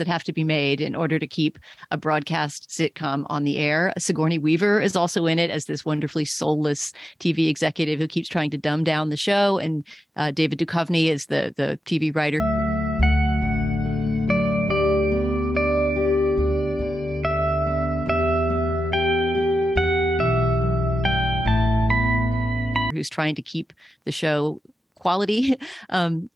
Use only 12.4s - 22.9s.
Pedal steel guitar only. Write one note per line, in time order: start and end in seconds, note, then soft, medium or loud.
12.40 13.02 E5 medium
13.03 14.24 F#5 medium
14.30 14.67 D5 medium
14.70 15.50 D5 medium
15.57 17.20 D5 medium
17.25 18.08 E5 medium
18.09 18.89 E5 medium
18.93 19.77 G5 medium
19.77 20.20 F#5 medium
20.20 21.06 E5 medium
21.05 21.48 G5 medium
21.48 21.86 A5 medium
21.90 22.75 B5 medium
22.76 22.91 B5 medium